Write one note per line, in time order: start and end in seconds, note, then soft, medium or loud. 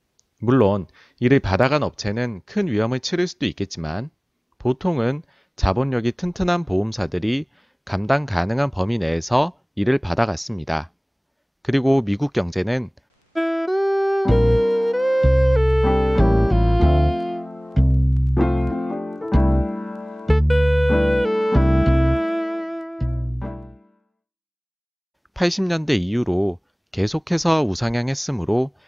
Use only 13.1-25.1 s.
13.36 13.64 E4 medium
13.67 14.25 G4 medium
14.25 14.53 A#1 medium
14.25 15.23 G3 medium
14.25 15.23 C4 medium
14.25 15.24 D4 medium
14.25 15.24 F4 medium
14.31 14.89 A#4 loud
14.93 15.58 C5 medium
15.23 16.14 C2 medium
15.56 16.21 A4 loud
15.83 16.14 G3 medium
15.83 16.17 C4 medium
15.83 16.18 D4 medium
15.83 16.18 G4 medium
16.15 16.43 A1 medium
16.15 16.70 G3 medium
16.15 16.71 A#3 medium
16.15 16.71 C#4 medium
16.15 16.72 E4 medium
16.20 16.53 G4 medium
16.50 16.75 A1 medium
16.50 17.45 F4 medium
16.79 17.06 D2 loud
16.79 17.76 F3 medium
16.79 17.77 A3 medium
16.79 17.77 C4 medium
16.79 17.78 E5 medium
17.76 18.66 C2 medium
18.37 19.12 F3 medium
18.37 19.12 A3 medium
18.37 18.70 C4 medium
18.41 18.69 F4 loud
18.70 18.89 C4 medium
18.70 18.89 F4 medium
18.90 19.20 D4 medium
18.90 19.20 G4 medium
19.21 19.34 E4 soft
19.21 19.51 A4 medium
19.32 19.59 C2 medium
19.32 20.29 G3 medium
19.32 20.29 A3 medium
19.32 20.30 D4 medium
19.32 20.30 E4 medium
20.28 21.19 D2 medium
20.28 20.38 A4 loud
20.50 21.27 B4 loud
20.89 21.50 G3 medium
20.89 21.51 A3 medium
20.89 21.53 D4 medium
20.89 21.54 E4 medium
21.25 21.58 A4 loud
21.52 21.80 C2 medium
21.52 22.56 G3 medium
21.52 22.56 A3 medium
21.52 22.57 D4 medium
21.56 22.58 E4 medium
21.56 23.45 E4 medium
21.86 22.11 C2 medium
23.00 23.72 B1 medium
23.41 24.16 G3 medium
23.41 24.17 A3 medium
23.41 24.18 D4 medium
23.41 24.18 E4 loud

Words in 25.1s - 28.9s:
80년대 이후로 계속해서 우상향했으므로